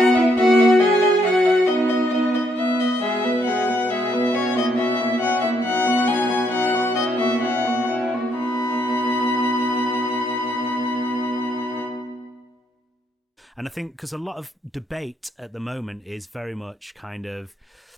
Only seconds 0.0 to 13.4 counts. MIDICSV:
0, 0, Header, 1, 5, 480
1, 0, Start_track
1, 0, Key_signature, 5, "major"
1, 0, Tempo, 437637
1, 418, Time_signature, 3, 2, 24, 8
1, 7625, Tempo, 468384
1, 8585, Tempo, 484653
1, 14013, End_track
2, 0, Start_track
2, 0, Title_t, "Violin"
2, 0, Program_c, 0, 40
2, 172, Note_on_c, 0, 76, 51
2, 260, Note_off_c, 0, 76, 0
2, 412, Note_on_c, 0, 76, 60
2, 500, Note_off_c, 0, 76, 0
2, 643, Note_on_c, 0, 76, 56
2, 731, Note_off_c, 0, 76, 0
2, 871, Note_on_c, 0, 75, 44
2, 958, Note_off_c, 0, 75, 0
2, 1111, Note_on_c, 0, 75, 47
2, 1199, Note_off_c, 0, 75, 0
2, 1353, Note_on_c, 0, 76, 46
2, 1440, Note_off_c, 0, 76, 0
2, 1591, Note_on_c, 0, 76, 42
2, 1679, Note_off_c, 0, 76, 0
2, 1828, Note_on_c, 0, 75, 49
2, 1916, Note_off_c, 0, 75, 0
2, 2074, Note_on_c, 0, 75, 40
2, 2162, Note_off_c, 0, 75, 0
2, 2309, Note_on_c, 0, 75, 35
2, 2397, Note_off_c, 0, 75, 0
2, 2571, Note_on_c, 0, 75, 42
2, 2659, Note_off_c, 0, 75, 0
2, 2826, Note_on_c, 0, 76, 62
2, 3073, Note_on_c, 0, 75, 49
2, 3089, Note_off_c, 0, 76, 0
2, 3306, Note_on_c, 0, 76, 58
2, 3322, Note_off_c, 0, 75, 0
2, 3773, Note_off_c, 0, 76, 0
2, 3780, Note_on_c, 0, 78, 56
2, 4285, Note_on_c, 0, 76, 53
2, 4302, Note_off_c, 0, 78, 0
2, 4767, Note_on_c, 0, 73, 62
2, 4784, Note_off_c, 0, 76, 0
2, 5001, Note_off_c, 0, 73, 0
2, 5021, Note_on_c, 0, 75, 56
2, 5109, Note_off_c, 0, 75, 0
2, 5233, Note_on_c, 0, 76, 55
2, 5701, Note_off_c, 0, 76, 0
2, 5707, Note_on_c, 0, 78, 63
2, 5927, Note_off_c, 0, 78, 0
2, 5934, Note_on_c, 0, 76, 61
2, 6022, Note_off_c, 0, 76, 0
2, 6183, Note_on_c, 0, 78, 66
2, 6663, Note_on_c, 0, 80, 61
2, 6679, Note_off_c, 0, 78, 0
2, 7134, Note_off_c, 0, 80, 0
2, 7141, Note_on_c, 0, 78, 59
2, 7617, Note_off_c, 0, 78, 0
2, 7627, Note_on_c, 0, 75, 72
2, 7709, Note_off_c, 0, 75, 0
2, 7860, Note_on_c, 0, 76, 57
2, 8091, Note_off_c, 0, 76, 0
2, 8104, Note_on_c, 0, 78, 50
2, 8580, Note_off_c, 0, 78, 0
2, 9080, Note_on_c, 0, 83, 47
2, 12457, Note_off_c, 0, 83, 0
2, 14013, End_track
3, 0, Start_track
3, 0, Title_t, "Violin"
3, 0, Program_c, 1, 40
3, 0, Note_on_c, 1, 78, 86
3, 162, Note_on_c, 1, 76, 66
3, 178, Note_off_c, 1, 78, 0
3, 402, Note_off_c, 1, 76, 0
3, 408, Note_on_c, 1, 78, 72
3, 873, Note_off_c, 1, 78, 0
3, 889, Note_on_c, 1, 80, 69
3, 1354, Note_off_c, 1, 80, 0
3, 1372, Note_on_c, 1, 78, 61
3, 1844, Note_on_c, 1, 75, 55
3, 1860, Note_off_c, 1, 78, 0
3, 2824, Note_off_c, 1, 75, 0
3, 3306, Note_on_c, 1, 68, 44
3, 3563, Note_on_c, 1, 71, 40
3, 3580, Note_off_c, 1, 68, 0
3, 3811, Note_on_c, 1, 68, 40
3, 3827, Note_off_c, 1, 71, 0
3, 4037, Note_on_c, 1, 71, 41
3, 4053, Note_off_c, 1, 68, 0
3, 4276, Note_off_c, 1, 71, 0
3, 4283, Note_on_c, 1, 68, 43
3, 4536, Note_on_c, 1, 71, 39
3, 4552, Note_off_c, 1, 68, 0
3, 4768, Note_off_c, 1, 71, 0
3, 4774, Note_on_c, 1, 66, 44
3, 5011, Note_on_c, 1, 64, 36
3, 5028, Note_off_c, 1, 66, 0
3, 5247, Note_on_c, 1, 66, 38
3, 5264, Note_off_c, 1, 64, 0
3, 5486, Note_on_c, 1, 64, 39
3, 5503, Note_off_c, 1, 66, 0
3, 5711, Note_off_c, 1, 64, 0
3, 5718, Note_on_c, 1, 66, 39
3, 5960, Note_on_c, 1, 64, 37
3, 5977, Note_off_c, 1, 66, 0
3, 6192, Note_off_c, 1, 64, 0
3, 6203, Note_on_c, 1, 63, 42
3, 6436, Note_on_c, 1, 66, 42
3, 6453, Note_off_c, 1, 63, 0
3, 6666, Note_on_c, 1, 63, 44
3, 6683, Note_off_c, 1, 66, 0
3, 6907, Note_on_c, 1, 66, 40
3, 6923, Note_off_c, 1, 63, 0
3, 7135, Note_off_c, 1, 66, 0
3, 7141, Note_on_c, 1, 63, 45
3, 7396, Note_on_c, 1, 66, 39
3, 7412, Note_off_c, 1, 63, 0
3, 7633, Note_off_c, 1, 66, 0
3, 7647, Note_on_c, 1, 64, 48
3, 7884, Note_on_c, 1, 66, 40
3, 7899, Note_off_c, 1, 64, 0
3, 8105, Note_on_c, 1, 64, 39
3, 8120, Note_off_c, 1, 66, 0
3, 8360, Note_on_c, 1, 66, 38
3, 8375, Note_off_c, 1, 64, 0
3, 8580, Note_off_c, 1, 66, 0
3, 8586, Note_on_c, 1, 64, 39
3, 8833, Note_on_c, 1, 66, 33
3, 8848, Note_off_c, 1, 64, 0
3, 9061, Note_off_c, 1, 66, 0
3, 9067, Note_on_c, 1, 63, 38
3, 12444, Note_off_c, 1, 63, 0
3, 14013, End_track
4, 0, Start_track
4, 0, Title_t, "Cello"
4, 0, Program_c, 2, 42
4, 180, Note_on_c, 2, 64, 70
4, 268, Note_off_c, 2, 64, 0
4, 419, Note_on_c, 2, 66, 93
4, 883, Note_on_c, 2, 68, 79
4, 899, Note_off_c, 2, 66, 0
4, 1363, Note_on_c, 2, 66, 70
4, 1379, Note_off_c, 2, 68, 0
4, 1843, Note_on_c, 2, 63, 62
4, 1859, Note_off_c, 2, 66, 0
4, 2824, Note_off_c, 2, 63, 0
4, 3313, Note_on_c, 2, 47, 52
4, 6141, Note_off_c, 2, 47, 0
4, 6207, Note_on_c, 2, 47, 52
4, 8823, Note_off_c, 2, 47, 0
4, 9084, Note_on_c, 2, 47, 37
4, 12460, Note_off_c, 2, 47, 0
4, 14013, End_track
5, 0, Start_track
5, 0, Title_t, "Viola"
5, 0, Program_c, 3, 41
5, 0, Note_on_c, 3, 59, 59
5, 368, Note_off_c, 3, 59, 0
5, 409, Note_on_c, 3, 58, 73
5, 827, Note_off_c, 3, 58, 0
5, 884, Note_on_c, 3, 54, 60
5, 1305, Note_off_c, 3, 54, 0
5, 1354, Note_on_c, 3, 54, 53
5, 1786, Note_off_c, 3, 54, 0
5, 1848, Note_on_c, 3, 59, 50
5, 2277, Note_off_c, 3, 59, 0
5, 2331, Note_on_c, 3, 59, 45
5, 2767, Note_off_c, 3, 59, 0
5, 2819, Note_on_c, 3, 59, 47
5, 3255, Note_off_c, 3, 59, 0
5, 3314, Note_on_c, 3, 56, 42
5, 3558, Note_on_c, 3, 59, 37
5, 3575, Note_off_c, 3, 56, 0
5, 3810, Note_on_c, 3, 56, 41
5, 3827, Note_off_c, 3, 59, 0
5, 4044, Note_on_c, 3, 59, 35
5, 4061, Note_off_c, 3, 56, 0
5, 4284, Note_off_c, 3, 59, 0
5, 4295, Note_on_c, 3, 56, 38
5, 4530, Note_on_c, 3, 59, 35
5, 4547, Note_off_c, 3, 56, 0
5, 4760, Note_off_c, 3, 59, 0
5, 4767, Note_on_c, 3, 61, 40
5, 4990, Note_on_c, 3, 58, 36
5, 5006, Note_off_c, 3, 61, 0
5, 5239, Note_on_c, 3, 61, 39
5, 5255, Note_off_c, 3, 58, 0
5, 5477, Note_on_c, 3, 58, 38
5, 5493, Note_off_c, 3, 61, 0
5, 5706, Note_off_c, 3, 58, 0
5, 5712, Note_on_c, 3, 61, 37
5, 5955, Note_on_c, 3, 58, 36
5, 5972, Note_off_c, 3, 61, 0
5, 6189, Note_off_c, 3, 58, 0
5, 6195, Note_on_c, 3, 54, 41
5, 6426, Note_on_c, 3, 59, 38
5, 6443, Note_off_c, 3, 54, 0
5, 6669, Note_on_c, 3, 54, 41
5, 6685, Note_off_c, 3, 59, 0
5, 6906, Note_on_c, 3, 59, 41
5, 6922, Note_off_c, 3, 54, 0
5, 7120, Note_off_c, 3, 59, 0
5, 7127, Note_on_c, 3, 54, 39
5, 7379, Note_on_c, 3, 59, 43
5, 7396, Note_off_c, 3, 54, 0
5, 7611, Note_off_c, 3, 59, 0
5, 7617, Note_on_c, 3, 61, 40
5, 7856, Note_on_c, 3, 58, 41
5, 7871, Note_off_c, 3, 61, 0
5, 8094, Note_on_c, 3, 61, 39
5, 8110, Note_off_c, 3, 58, 0
5, 8330, Note_on_c, 3, 58, 34
5, 8346, Note_off_c, 3, 61, 0
5, 8564, Note_off_c, 3, 58, 0
5, 8570, Note_on_c, 3, 61, 32
5, 8829, Note_on_c, 3, 58, 34
5, 8844, Note_off_c, 3, 61, 0
5, 9077, Note_off_c, 3, 58, 0
5, 9092, Note_on_c, 3, 59, 34
5, 12468, Note_off_c, 3, 59, 0
5, 14013, End_track
0, 0, End_of_file